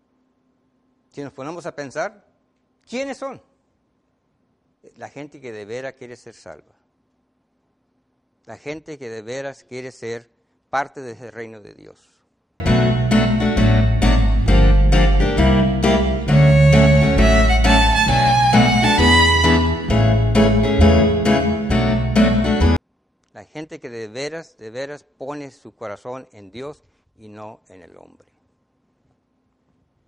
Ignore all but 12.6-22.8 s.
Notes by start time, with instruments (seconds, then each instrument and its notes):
12.65 upright bass B1, steel-string acoustic guitar B2 F#3 A3 D4 F#4
13.11 steel-string acoustic guitar B2 F#3 A3 D4 F#4
13.40 steel-string acoustic guitar A3 D4 F#4
13.56 upright bass A1, steel-string acoustic guitar B2 F#3 A3 D4 F#4
14.01 upright bass G#1, steel-string acoustic guitar B2 F#3 A3 D4 F#4
14.46 upright bass G1, steel-string acoustic guitar D3 F3 A#3 D4 G4
14.92 steel-string acoustic guitar D3 F3 A#3 D4 G4
15.20 steel-string acoustic guitar A#3 D4 G4
15.37 upright bass C2, steel-string acoustic guitar C3 G3 A#3 E4 G4
15.83 steel-string acoustic guitar C3 G3 A#3 E4 G4
16.27 upright bass D2, steel-string acoustic guitar D3 F#3 A3 C#4 F#4, violin C#5
16.72 steel-string acoustic guitar D3 F#3 A3 C#4 F#4
17.01 steel-string acoustic guitar A3 C#4 F#4
17.16 upright bass A1, steel-string acoustic guitar D3 F#3 A3 C#4 F#4, violin E5
17.49 violin F#5
17.64 steel-string acoustic guitar D3 F#3 A3 C#4 F#4, violin A5
17.94 violin A5
18.06 upright bass B1, steel-string acoustic guitar B2 F#3 A3 D4 F#4, violin G#5
18.53 steel-string acoustic guitar B2 F#3 A3 D4 F#4, violin F#5
18.82 steel-string acoustic guitar A3 D4 F#4, violin A5
18.98 upright bass E2, steel-string acoustic guitar E3 B3 D4 G#4, violin B5
19.44 steel-string acoustic guitar E3 B3 D4 G#4
19.88 upright bass A1, steel-string acoustic guitar C#3 E3 A3 C#4 G#4
20.35 steel-string acoustic guitar C#3 E3 A3 C#4 G#4
20.63 steel-string acoustic guitar A3 C#4 G#4
20.78 upright bass E2, steel-string acoustic guitar C#3 E3 A3 C#4 G#4
21.25 steel-string acoustic guitar C#3 E3 A3 C#4 G#4
21.69 upright bass B1, steel-string acoustic guitar B2 F#3 A3 D4 F#4
22.16 steel-string acoustic guitar B2 F#3 A3 D4 F#4
22.44 steel-string acoustic guitar A3 D4 F#4
22.60 upright bass E2, steel-string acoustic guitar E3 B3 D4 G#4